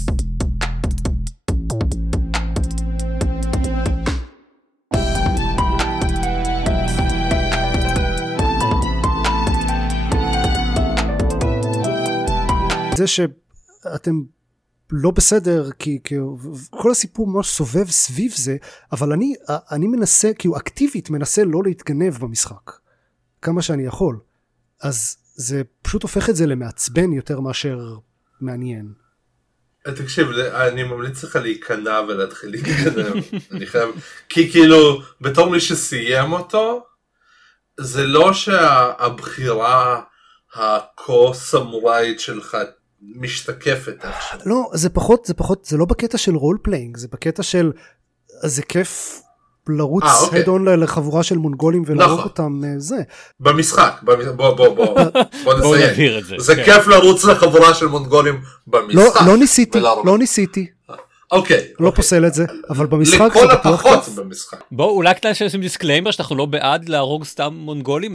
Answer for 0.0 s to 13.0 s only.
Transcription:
0.08 E1, kick
0.19 E1, closed hi-hat
0.40 E1, kick, closed hi-hat
0.62 clap, closed hi-hat
0.84 E1, kick, closed hi-hat
0.91 closed hi-hat
0.98 closed hi-hat
1.05 E1, kick, closed hi-hat
1.27 closed hi-hat
1.48 A1, kick, closed hi-hat, swell
1.70 A2, closed hi-hat
1.81 A1, kick
1.91 A1, closed hi-hat
2.13 A1, kick, closed hi-hat
2.35 clap, closed hi-hat
2.56 A1, kick, closed hi-hat
2.64 closed hi-hat
2.71 closed hi-hat
2.78 closed hi-hat
3.00 closed hi-hat
3.21 A1, kick, closed hi-hat
3.43 closed hi-hat
3.53 A1, kick, closed hi-hat
3.64 A1, closed hi-hat
3.86 A1, kick, closed hi-hat
4.07 kick, snare
4.91 E1 B2 E3 G3 E4 B4 E5 G5, kick, closed hi-hat, crash, impact
4.96 G4
5.15 E1 G5, closed hi-hat
5.26 B1, kick
5.37 E1 A5, closed hi-hat
5.58 E1 G5 B5, kick, closed hi-hat
5.66 B2 E3 G3 E4
5.72 G4
5.80 A5, clap, closed hi-hat
6.01 E1 G5, kick, closed hi-hat
6.09 closed hi-hat
6.16 closed hi-hat
6.23 F#5, closed hi-hat
6.45 F#5, closed hi-hat
6.63 E1 B2 E3 G3 E4 E5 G5, kick, closed hi-hat
6.68 F#3
6.88 G5, open hi-hat
6.99 E1, kick
7.10 E1, closed hi-hat
7.28 E1 B2 E3 G3 E4 E5, kick, closed hi-hat
7.33 G4
7.39 B2 E3 G3 E4
7.45 G4
7.53 clap, closed hi-hat
7.64 D5
7.71 E1 B2 E3 G3 E4, kick, closed hi-hat
7.77 G4
7.81 C5, closed hi-hat
7.89 closed hi-hat
7.96 E1 B4, kick, closed hi-hat
8.18 closed hi-hat
8.36 A1 C3 A3 B3 E4 A5, kick, closed hi-hat
8.41 A4
8.61 A2 B5, closed hi-hat
8.71 A1, kick
8.82 A1 B5, closed hi-hat
9.04 A1 A5 C6, kick, closed hi-hat
9.12 C3 A3 B3 E4
9.17 A4
9.25 B5, clap, closed hi-hat
9.47 A1 A5, kick, closed hi-hat
9.54 closed hi-hat
9.61 closed hi-hat
9.68 G5, closed hi-hat
9.90 G5, closed hi-hat
10.09 A1 C3 A3 B3 E4 F#5 A5, kick, closed hi-hat
10.14 A4
10.33 G5, closed hi-hat
10.44 A1, kick, closed hi-hat
10.55 A1, closed hi-hat
10.74 A1 C3 A3 B3 E4 E5, kick, closed hi-hat
10.79 A4
10.84 C3 A3 B3 E4
10.89 A4
10.98 clap, closed hi-hat
11.09 G1 D5
11.17 A1 C3 A3 B3 E4, kick, closed hi-hat
11.22 A4
11.30 C5, closed hi-hat
11.41 A2 B4 E5, kick, closed hi-hat
11.63 A5, closed hi-hat
11.73 closed hi-hat
11.82 B2 E3 G3 E4 B4 E5 G5, closed hi-hat
11.87 G4
12.06 G5, closed hi-hat
12.27 E1 A5, closed hi-hat
12.49 E1 G5 B5, kick, closed hi-hat
12.57 B2 E3 G3 E4
12.62 G4
12.71 A5, clap, closed hi-hat
12.92 E1 G5, kick, closed hi-hat

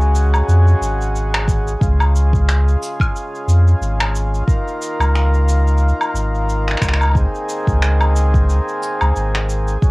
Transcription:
Already playing: C#2 C#3 G#3 F#4 G#4
0.01 cabasa
0.15 cabasa
0.34 cabasa, low woodblock
0.48 F2, cabasa
0.68 cabasa
0.81 G#1, cabasa
1.01 cabasa
1.16 cabasa
1.34 finger snap, cabasa, low woodblock
1.48 kick, cabasa
1.68 cabasa
1.81 C#2 F4, kick, cabasa
2.00 cabasa, low woodblock
2.16 cabasa
2.33 kick, cabasa
2.49 finger snap, cabasa
2.68 cabasa
2.83 cabasa
3.00 kick, cabasa, low woodblock
3.16 cabasa
3.35 cabasa
3.48 F2, cabasa
3.68 cabasa
3.81 G#1, cabasa
4.00 finger snap, cabasa, low woodblock
4.15 cabasa
4.34 cabasa
4.47 D#3 A#3 A#4, kick, cabasa
4.68 cabasa
4.82 cabasa
5.00 C#2, cabasa, low woodblock
5.16 finger snap, cabasa
5.34 cabasa
5.49 cabasa
5.68 cabasa
5.78 cabasa
5.89 cabasa
6.01 cabasa, low woodblock
6.14 G#1, cabasa
6.35 cabasa
6.49 cabasa
6.68 finger snap, cabasa
6.71 finger snap
6.77 finger snap
6.81 C#2, finger snap, kick, cabasa
6.88 finger snap
6.94 finger snap
7.01 cabasa, low woodblock
7.03 low woodblock
7.05 low woodblock
7.07 low woodblock
7.09 low woodblock
7.11 low woodblock
7.13 C4 G#4, kick, cabasa, low woodblock
7.35 cabasa
7.49 cabasa
7.67 C#2, kick, cabasa
7.82 finger snap, cabasa
8.01 cabasa, low woodblock
8.16 cabasa
8.34 kick, cabasa
8.50 cabasa
8.69 cabasa
8.83 cabasa
9.01 C#2, cabasa, low woodblock
9.16 G#1, cabasa
9.35 finger snap, cabasa
9.50 cabasa
9.68 cabasa
9.82 F#3 G#3 C#4, kick, cabasa

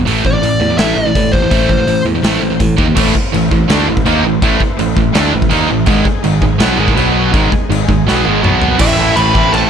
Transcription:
0.00 E2
0.07 A1 A2 E3 A3, open hi-hat
0.25 A1 A2 E3 D5, kick
0.34 A2 E3
0.42 A1 A2 E3, open hi-hat
0.61 E2 A2 E3
0.71 A2 E3
0.78 A1 A2 E3 A3 E5, snare, open hi-hat
0.94 A1 D5
0.98 A2 E3
1.06 A2 E3
1.15 A2 E3, kick, open hi-hat
1.32 A1 A2 E3 C5, kick
1.42 A2 E3
1.51 A1 A2 E3 A3, kick, open hi-hat
1.68 A1 A2 E3, kick
1.77 A2 E3
1.87 A1 A2 E3, open hi-hat
2.05 E2 A2 E3
2.14 A2 E3
2.22 A1 A2 E3 A3, snare, open hi-hat
2.42 A1 A2 E3
2.52 A2 E3
2.59 A2 E3, kick, open hi-hat
2.78 D#2 D#3 A#3 D#4, kick
2.86 D#3 A#3
2.96 A1 A2 E3 A3 E4 B4 C5, kick, crash, china
3.15 muted distorted electric guitar stroke, kick
3.34 A1 A2 E3, china
3.51 A1 A2 E3, kick
3.69 D2 D3 A3 D4, snare, china
3.88 A1 A2 E3
3.97 kick
4.05 D#2 D#3 A#3 D#4, china
4.23 A1 A2 E3
4.42 A1 A2 E3 A3, kick, china
4.60 muted distorted electric guitar stroke, kick
4.79 A1 A2 E3, china
4.97 A1 A2 E3, kick
5.14 D2 D3 A3 D4, snare, china
5.33 A1 A2 E3
5.42 kick
5.51 D#2 D#3 A#3 D#4, china
5.70 A1 A2 E3
5.86 G#1 G#2 D#3 G#3 D#4 G#4 G#5, kick, china
6.05 muted distorted electric guitar stroke, kick
6.24 G#1 G#2 D#3, china
6.42 G#1 G#2 D#3, kick
6.60 B1 B2 F#3 B3, snare, china
6.78 G#1 G#2 D#3 G#3
6.88 kick
6.94 B1 B2 F#3 B3 F#4 B4 B5, china
7.32 G#1 G#2 D#3 G#3 D#4 G#4 G#5, kick, china
7.52 muted distorted electric guitar stroke, kick
7.70 G#1 G#2 D#3, china
7.88 G#1 G#2 D#3, kick
8.06 B1 B2 F#3 B3, snare
8.25 G#1 G#2 D#3 G#3, high tom
8.43 B1 B2 F#3 B3 F#4 B4 B5, mid tom
8.62 floor tom
8.78 A1 A2 E3 A3 C4 E4 A4 E5 A5, kick, crash
8.97 A2 E3 A3
9.16 A1 A2 E3 A3 B4 B5, crash
9.33 A1 A2 E3 A3 C4 E4, kick
9.52 A1 A2 E3 A3 A4 A5, crash

